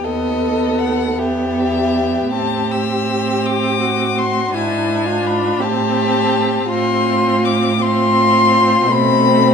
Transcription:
0.04 D#2 B3 A4 D#5
0.79 F#5
1.16 E2 B3 G4 E5
2.31 A2 C4 G4 A5
2.72 E6
3.46 D6
3.81 F#4
4.18 C6
4.53 G#2 D4 E4 G#5
5.06 F4
5.27 B5
5.60 A2 C4 G4 A5
6.70 A2 C4 F4 C6
7.45 D6
7.80 C4 F4 C6
8.90 B2 A3 C4 B5

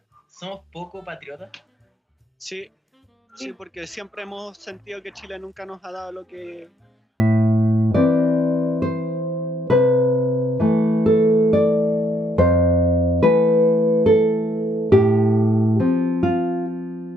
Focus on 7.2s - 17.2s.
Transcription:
Already playing: A2 E5
7.94 E3 C4 D5
8.82 C5
9.70 C3 B4
10.60 E3 A3
11.06 A4
11.53 D5
12.38 F2 C5
13.23 E3 A3 B4
14.06 A4
14.92 A2 G4
15.80 F3 C4
16.23 F4

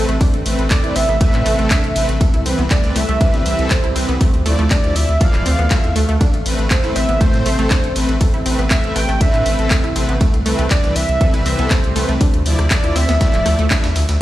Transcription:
Already playing: C3 A3 C4 A4 B4, sub drop
0.09 A1 A3, closed hi-hat, ride
0.21 D4, kick, closed hi-hat, open hi-hat
0.34 A1, closed hi-hat
0.46 A1 A3 C4 B4, open hi-hat, ride
0.59 A1, closed hi-hat
0.70 A4 D5, kick, snare, clap, closed hi-hat, ride
0.84 A1 A3 C4 E4 B4, closed hi-hat
0.96 A1 C4 E5, open hi-hat, ride
1.09 A1 B3, snare
1.21 A3 C4 B4 E5, kick, closed hi-hat, ride
1.34 A2, clap, closed hi-hat
1.46 A1 A3, open hi-hat, ride
1.59 A1 A3 C4 A4, closed hi-hat
1.71 D4 E5, kick, snare, clap, closed hi-hat, ride
1.84 A1, closed hi-hat
1.96 A1 A3 C4 B4, open hi-hat, ride
2.09 A1, closed hi-hat
2.21 G3 C4 G4 A4, kick, closed hi-hat, ride
2.34 C2 E4, closed hi-hat, ride
2.46 C2 E3 C4 B4, open hi-hat, ride
2.59 C2 B3, closed hi-hat
2.70 A3 D5, kick, snare, clap, closed hi-hat, ride
2.84 C2 E3 C4 B4, snare, closed hi-hat
2.96 C2 A3 E5, open hi-hat, ride
3.09 C2 A3, closed hi-hat
3.21 E3 C4 D4 B4, kick, closed hi-hat, ride
3.34 G1, snare, closed hi-hat
3.46 C2 E5, open hi-hat, ride
3.59 C2 E3 C4 A4, closed hi-hat, ride
3.70 A4 C5, kick, snare, clap, closed hi-hat, ride
3.84 C2 E4, closed hi-hat
3.96 C2 E3 C4 B4, snare, open hi-hat, ride
4.09 C2 B3, closed hi-hat, ride
4.21 D3 A3 A4, kick, closed hi-hat, open hi-hat
4.34 D2, closed hi-hat
4.46 D2 F3 A3 E4 D5, open hi-hat, ride
4.59 D2 A3, closed hi-hat
4.71 D4 D5, kick, snare, clap, closed hi-hat, ride
4.84 D2 F3 E4 D5, closed hi-hat
4.96 D2 E5, open hi-hat, ride
5.09 D2, snare, closed hi-hat
5.21 E3 F3 A4 D5 F5, kick, closed hi-hat, ride
5.34 D1 E4, clap, closed hi-hat
5.46 D2 C4, open hi-hat, ride
5.59 D2 B3, closed hi-hat
5.71 F3 A3 E4 E5, kick, snare, clap, closed hi-hat, ride
5.84 E2, closed hi-hat
5.96 D2 A3, open hi-hat, ride
6.09 D2 A3, closed hi-hat
6.21 C3 C4 D4, kick, closed hi-hat, ride
6.34 A1, closed hi-hat, ride
6.46 A1 A3 C4 B4, open hi-hat, ride
6.59 A1, closed hi-hat
6.71 A4 C5, kick, snare, clap, closed hi-hat, ride
6.84 A1 A3 C4 E4 B4, snare, closed hi-hat
6.96 A1 C4 E5, open hi-hat, ride
7.09 A1 B3, closed hi-hat
7.21 A3 C4 C5, kick, closed hi-hat, ride
7.34 A2, snare, closed hi-hat
7.46 A1 A3, open hi-hat, ride
7.59 A1 A3 C4 A4, closed hi-hat, ride
7.70 D4, kick, snare, clap, closed hi-hat, ride
7.84 A1, closed hi-hat
7.96 A1 A3 C4 B4, snare, open hi-hat, ride
8.09 A1, closed hi-hat, ride
8.21 A4, kick, closed hi-hat, open hi-hat
8.34 A1 E4, closed hi-hat
8.46 A1 A3 C4 B4, open hi-hat, ride
8.59 A1 B3, closed hi-hat
8.71 A3 E5, kick, snare, clap, closed hi-hat, ride
8.84 A1 A3 C4 B4, closed hi-hat
8.96 A1 A3 G5, open hi-hat, ride
9.09 A1 A3, snare, closed hi-hat
9.21 A3 C4 D4 B4 E5, kick, closed hi-hat, ride
9.34 A2, clap, closed hi-hat
9.46 A1, open hi-hat, ride
9.59 A1 A3 C4 A4, closed hi-hat
9.71 A4, kick, snare, clap, closed hi-hat, ride
9.84 A1 E4, closed hi-hat
9.96 A1 A3 C4 B4, open hi-hat, ride
10.09 A1 B3, closed hi-hat
10.21 G3 A3 C4 G4, kick, closed hi-hat, ride
10.34 C2, closed hi-hat, ride
10.46 C2 E3 A3 C4 B4, open hi-hat, ride
10.59 C2 A3, closed hi-hat
10.71 D4 D5, kick, snare, clap, closed hi-hat, ride
10.84 C2 E3 C4 B4, snare, closed hi-hat
10.96 C2 E5, open hi-hat, ride
11.09 C2, closed hi-hat, ride
11.21 E3 C4 A4 B4, kick, closed hi-hat, ride
11.34 G1 E4, closed hi-hat, ride
11.46 C2 C4 E5, open hi-hat, ride
11.59 C2 E3 B3 C4 A4, closed hi-hat, ride
11.71 A3 C5, kick, snare, clap, closed hi-hat, ride
11.84 C2, closed hi-hat
11.96 C2 E3 A3 C4 B4, snare, open hi-hat, ride
12.09 C2 A3, closed hi-hat, ride
12.21 D3 F3 A3 D4 A4, kick, closed hi-hat, open hi-hat
12.34 D2, closed hi-hat
12.46 D2 F3 E4 D5, open hi-hat, ride
12.59 D2, cross-stick, closed hi-hat
12.71 A4 D5, kick, snare, clap, closed hi-hat, ride
12.84 D2 F3 E4 D5, closed hi-hat
12.96 D2 C4 E5, snare, open hi-hat, ride
13.09 D2 B3, snare, closed hi-hat, ride
13.21 F3 A3 E4 D5 E5, kick, snare, closed hi-hat, ride
13.34 D1, clap, closed hi-hat
13.46 D2 A3, cross-stick, open hi-hat, ride
13.59 D2 A3, closed hi-hat
13.71 F3 D4 E4 E5, kick, snare, clap, open hi-hat, ride
13.84 E2, snare, closed hi-hat, ride
13.96 D2, snare, open hi-hat, ride
14.09 D2, snare, closed hi-hat, ride

